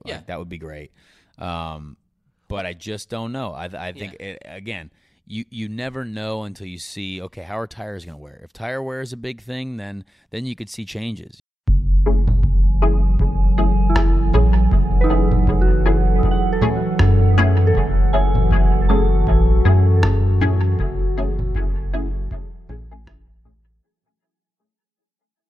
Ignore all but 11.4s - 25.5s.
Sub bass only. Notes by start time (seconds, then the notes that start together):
11.68 F#1
13.19 F#1
14.33 A1
14.72 F#1
16.99 F#2
17.75 F#1
19.27 A1
19.65 F#2
20.79 F#1
22.69 A1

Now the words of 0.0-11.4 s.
Like, Yeah. that would be great. Um, but I just don't know. I, I think Yeah. it, again, you you never know until you see okay how are tires going to wear. If tire wear is a big thing, then then you could see changes.